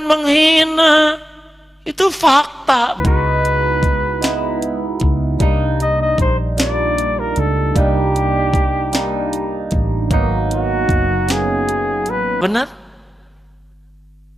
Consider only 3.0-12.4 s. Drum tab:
HH |xxxxxx|xxxxxx|xxxxxx|xxxxxx|
SD |---o--|---o--|---o--|---o--|
BD |o-o--o|o-o---|o-o--o|o-o---|